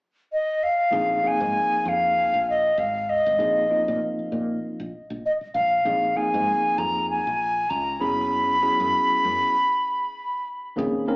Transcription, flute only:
0.32 0.65 D#5 medium
0.63 1.28 F5 medium
1.27 1.90 G#5 medium
1.88 2.48 F5 medium
2.50 2.80 D#5 medium
2.79 3.11 F5 medium
3.09 4.01 D#5 medium
5.25 5.32 D#5 medium
5.54 6.18 F5 medium
6.16 6.79 G#5 medium
6.78 7.09 A#5 medium
7.10 7.71 G#5 medium
7.69 8.02 A#5 medium
8.01 10.47 B5 medium

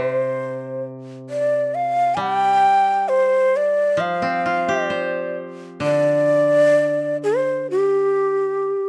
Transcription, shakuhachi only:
0.00 0.07 B4 medium
0.07 0.84 C5 medium
1.30 1.76 D5 medium
1.75 2.16 F5 medium
2.15 2.22 G#5 medium
2.21 3.10 G5 loud
3.09 3.58 C5 medium
3.56 4.02 D5 medium
4.00 4.90 F5 medium
4.90 5.37 D5 medium
5.83 7.17 D5 loud
7.24 7.67 C5 medium
7.71 8.89 G4 medium

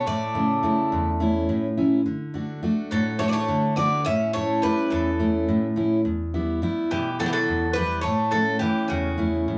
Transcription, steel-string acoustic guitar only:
0.06 0.62 A2 medium
0.34 0.62 C#3 soft
0.34 0.62 A3 soft
0.34 0.63 E4 medium
0.63 1.09 C#3 soft
0.63 1.09 A3 medium
0.63 1.09 E4 medium
0.92 1.47 E2 medium
1.20 1.66 A3 soft
1.20 1.66 C#4 soft
1.20 1.66 E4 medium
1.49 2.04 A2 medium
1.77 2.00 A3 soft
1.77 2.00 C#4 soft
1.77 2.00 E4 medium
2.06 2.61 D3 medium
2.34 2.61 A3 soft
2.34 2.62 D4 soft
2.34 2.63 F#4 soft
2.63 3.08 A3 soft
2.63 3.09 D4 soft
2.63 3.09 F#4 medium
2.92 3.47 A2 medium
3.19 3.65 A3 medium
3.19 3.65 D4 soft
3.19 3.66 F#4 medium
3.48 4.04 D3 medium
3.77 4.00 A3 soft
3.77 4.00 D4 soft
3.77 4.00 F#4 medium
4.06 4.62 A2 medium
4.36 4.62 A3 soft
4.36 4.62 C#4 soft
4.36 4.63 E4 medium
4.64 5.09 A3 medium
4.64 5.09 C#4 soft
4.64 5.10 E4 medium
4.92 5.47 E2 medium
5.19 5.65 A3 medium
5.19 5.66 C#4 soft
5.19 5.66 E4 medium
5.48 6.04 A2 medium
5.76 5.99 A3 soft
5.76 6.00 C#4 soft
5.76 6.00 E4 medium
6.05 6.61 E2 medium
6.34 6.61 G3 soft
6.34 6.61 B3 soft
6.34 6.62 E4 medium
6.62 7.08 G3 medium
6.62 7.08 B3 soft
6.62 7.09 E4 medium
6.92 7.47 B2 medium
7.19 7.65 E3 medium
7.19 7.66 B3 soft
7.19 7.66 E4 medium
7.48 8.04 E2 medium
7.77 8.00 G3 medium
7.77 8.00 B3 soft
7.77 8.00 E4 soft
8.06 8.61 A2 medium
8.33 8.60 A3 soft
8.33 8.60 C#4 soft
8.33 8.61 E4 soft
8.61 9.08 A3 medium
8.61 9.08 C#4 soft
8.61 9.08 E4 medium
8.90 9.46 E2 medium
9.18 9.57 A3 medium
9.18 9.57 C#4 soft
9.18 9.57 E4 medium
9.48 9.57 A2 medium

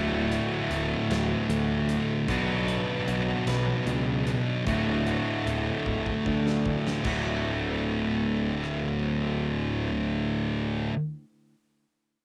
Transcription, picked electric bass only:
0.00 0.38 D1 medium
0.70 0.94 D1 medium
1.10 1.33 D1 medium
1.49 1.97 D2 medium
2.29 2.76 B1 medium
3.07 3.31 B1 medium
3.47 3.71 B1 medium
3.86 4.34 C#2 medium
4.67 5.14 D1 medium
5.46 5.70 D1 medium
5.86 6.10 D1 medium
6.26 6.74 D2 medium
7.05 10.89 D1 medium

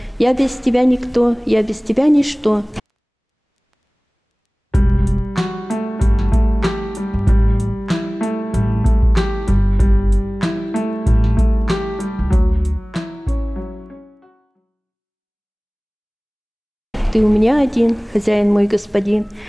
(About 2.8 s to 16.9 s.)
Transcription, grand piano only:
4.74 5.98 G3 medium
5.37 6.95 F#4 medium
5.70 6.30 A3 medium
5.99 6.95 G3 medium
6.32 7.27 A3 medium
6.63 7.27 G4 medium
6.97 7.27 G3 medium
7.29 8.52 G3 medium
7.90 9.48 E4 medium
8.21 8.83 A3 medium
8.54 9.46 G3 medium
8.84 9.48 A3 medium
9.16 9.48 G4 loud
9.47 9.78 G3 medium
9.79 11.05 G3 medium
10.43 12.01 E4 medium
10.74 11.35 A3 medium
11.07 11.97 G3 medium
11.37 12.32 A3 medium
11.70 12.32 G4 loud
11.99 12.31 G3 medium
12.30 13.54 F#3 medium
12.94 14.52 E4 medium
13.27 13.88 C#4 medium
13.56 14.53 F#3 medium
13.90 14.85 C#4 medium
14.22 14.85 F#4 loud
14.55 14.86 F#3 medium

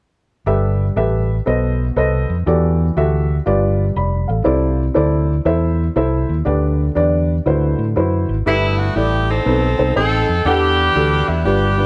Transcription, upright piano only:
0.46 1.25 G2 medium
0.46 0.84 G4 medium
0.46 0.84 A4 medium
0.46 0.84 B4 medium
0.46 0.84 E5 medium
0.96 1.34 G4 medium
0.96 1.34 A4 medium
0.96 1.34 B4 medium
0.96 1.34 E5 medium
1.46 2.25 B2 medium
1.46 1.83 A4 medium
1.46 1.84 B4 medium
1.46 1.84 C5 medium
1.46 1.84 D#5 medium
1.96 2.34 A4 medium
1.96 2.34 B4 medium
1.96 2.34 C5 medium
1.96 2.35 D#5 medium
2.46 3.25 E3 medium
2.46 2.84 F#4 medium
2.46 2.84 G4 medium
2.46 2.84 A4 medium
2.46 2.84 D5 medium
2.97 3.34 F#4 medium
2.97 3.34 G4 medium
2.97 3.34 A4 medium
2.97 3.34 E5 medium
3.46 4.25 G2 medium
3.46 3.83 F4 medium
3.46 3.83 G4 medium
3.46 3.84 B4 medium
3.46 3.84 D5 medium
3.97 4.28 D5 medium
3.97 4.27 B5 medium
4.28 4.43 A4 soft
4.28 4.76 F5 medium
4.44 5.24 C3 medium
4.44 4.82 E4 medium
4.44 4.83 A4 medium
4.44 4.83 C5 medium
4.44 4.83 D5 medium
4.94 5.33 E4 medium
4.94 5.33 A4 medium
4.94 5.33 C5 medium
4.94 5.33 D5 medium
5.45 5.83 E4 medium
5.45 5.83 A4 medium
5.45 5.83 C5 medium
5.45 5.83 E5 medium
5.96 6.33 E4 medium
5.96 6.33 A4 medium
5.96 6.34 C5 medium
5.96 6.34 E5 medium
6.45 7.24 D3 medium
6.45 6.83 D4 medium
6.45 6.83 G4 medium
6.45 6.83 B4 medium
6.45 6.83 D5 medium
6.95 7.33 D4 medium
6.95 7.33 G4 medium
6.95 7.33 B4 medium
6.95 7.33 D5 medium
7.46 8.25 D3 medium
7.46 7.83 E4 medium
7.46 7.83 F#4 medium
7.46 7.84 B4 medium
7.46 7.84 C5 medium
7.96 8.33 E4 medium
7.96 8.33 F#4 medium
7.96 8.33 B4 medium
7.96 8.34 C5 medium
8.46 9.24 G2 medium
8.46 8.83 E4 medium
8.46 8.83 G4 medium
8.46 8.83 A4 medium
8.46 8.84 B4 medium
8.96 9.33 E4 medium
8.96 9.33 G4 medium
8.96 9.33 A4 medium
8.96 9.33 D5 medium
9.45 10.24 B2 medium
9.45 9.66 C4 medium
9.45 9.66 D#4 medium
9.45 9.66 A4 medium
9.45 9.66 B4 medium
9.78 9.89 C4 medium
9.78 9.89 D#4 medium
9.78 9.89 A4 medium
9.78 9.90 C5 medium
9.95 10.32 C4 medium
9.95 10.33 D#4 medium
9.95 10.33 A4 medium
9.95 10.33 C5 medium
10.45 11.24 E3 medium
10.45 10.82 D4 medium
10.45 10.83 G4 medium
10.45 10.83 A4 loud
10.45 10.83 F#5 medium
10.95 11.32 D4 medium
10.95 11.33 F#4 medium
10.95 11.33 G4 medium
10.95 11.33 A4 medium
11.45 11.86 G2 medium
11.45 11.65 D4 medium
11.45 11.66 F4 medium
11.45 11.66 G4 medium
11.45 11.66 B4 medium
11.78 11.86 D4 medium
11.78 11.86 F4 medium
11.78 11.86 G4 medium
11.78 11.86 B4 medium

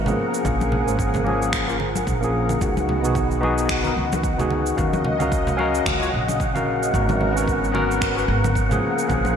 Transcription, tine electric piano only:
0.05 0.43 F3 medium
0.05 0.41 A#3 medium
0.05 0.42 C#4 medium
0.05 0.43 G#4 medium
0.44 0.85 F3 medium
0.44 0.83 A#3 medium
0.44 0.84 C#4 medium
0.44 0.85 G#4 medium
0.86 1.24 F3 medium
0.86 1.22 A#3 medium
0.86 1.23 C#4 medium
0.86 1.24 G#4 medium
1.24 1.65 F3 medium
1.24 1.64 A#3 medium
1.24 1.65 C#4 medium
1.24 1.66 G#4 loud
1.67 1.75 A#3 medium
1.67 1.76 C#4 medium
1.67 1.76 F4 medium
1.67 1.77 A#4 medium
2.21 2.59 F3 medium
2.21 2.58 A#3 medium
2.21 2.58 C#4 medium
2.21 2.59 G#4 medium
2.60 3.00 B3 medium
2.60 3.00 D#4 medium
2.60 3.01 F#4 medium
2.60 3.01 G#4 medium
3.02 3.39 B3 medium
3.02 3.40 D#4 medium
3.02 3.40 F#4 medium
3.02 3.41 G#4 medium
3.41 3.80 B3 medium
3.41 3.81 D#4 medium
3.41 3.81 F#4 medium
3.41 3.82 G#4 loud
3.83 3.91 B3 medium
3.83 3.92 D#4 medium
3.83 3.92 F#4 medium
3.83 3.93 A#4 medium
4.37 4.74 B3 medium
4.37 4.74 D#4 medium
4.37 4.75 F#4 medium
4.37 4.76 G#4 medium
4.76 5.16 C#4 medium
4.76 5.17 F#4 medium
4.76 5.17 A#4 medium
4.76 5.16 F5 medium
5.19 5.55 C#4 medium
5.19 5.56 F#4 medium
5.19 5.57 A#4 medium
5.19 5.56 F5 medium
5.57 5.97 C#4 medium
5.57 5.98 F#4 medium
5.57 5.98 A#4 loud
5.57 5.97 F5 medium
5.99 6.07 C#4 medium
5.99 6.08 F4 medium
5.99 6.08 F#4 medium
5.99 6.09 C#5 medium
6.53 6.90 C#4 medium
6.53 6.91 F#4 medium
6.53 6.92 A#4 medium
6.53 6.91 F5 medium
6.92 7.32 B3 medium
6.92 7.32 C#4 medium
6.92 7.33 F#4 medium
6.92 7.33 A#4 medium
7.34 7.71 B3 medium
7.34 7.72 C#4 medium
7.34 7.72 F#4 medium
7.34 7.73 A#4 medium
7.72 8.12 B3 medium
7.72 8.13 C#4 medium
7.72 8.14 F#4 medium
7.72 8.14 A#4 loud
8.15 8.23 B3 medium
8.15 8.24 C#4 medium
8.15 8.24 F#4 medium
8.15 8.25 B4 loud
8.69 9.07 F3 medium
8.69 9.06 A#3 medium
8.69 9.07 C#4 medium
8.69 9.08 G#4 medium
9.07 9.36 F3 medium
9.07 9.36 A#3 medium
9.07 9.36 C#4 medium
9.07 9.36 G#4 medium

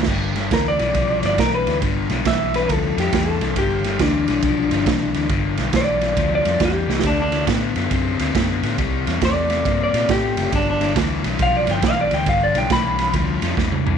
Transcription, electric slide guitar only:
0.54 0.67 A#4 medium
0.68 1.23 D5 loud
1.26 1.39 D5 medium
1.40 1.53 A#4 medium
1.54 1.77 B4 medium
2.27 2.54 E5 medium
2.56 2.72 B4 medium
2.72 2.99 A4 medium
3.00 3.29 G4 medium
3.29 3.56 A4 medium
3.58 4.00 G4 medium
4.02 5.27 D4 loud
5.76 6.31 D5 medium
6.35 6.62 D5 medium
6.65 7.05 G4 medium
7.07 7.20 D4 medium
7.22 7.44 D4 loud
9.25 9.80 D5 medium
9.84 10.10 D5 medium
10.11 10.52 G4 loud
10.55 10.68 D4 medium
10.70 10.92 D4 medium
11.42 11.55 F5 loud
11.57 11.70 D5 medium
11.71 11.84 G5 medium
11.87 11.99 F5 loud
12.01 12.14 D5 medium
12.14 12.27 G5 medium
12.29 12.42 F5 loud
12.43 12.57 D5 medium
12.58 12.71 G5 medium
12.72 13.14 B5 loud

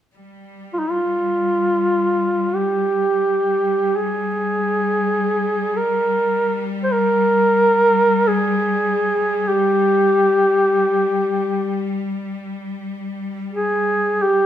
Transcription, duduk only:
0.74 0.80 F4 medium
0.79 0.92 D#4 medium
0.91 2.56 F4 medium
2.55 3.98 G4 medium
3.96 5.78 G#4 medium
5.77 6.62 A#4 medium
6.84 6.93 C5 medium
6.92 8.29 A#4 medium
8.28 9.50 G#4 medium
9.48 12.13 G4 medium
13.53 14.24 G#4 medium
14.23 14.46 G4 medium

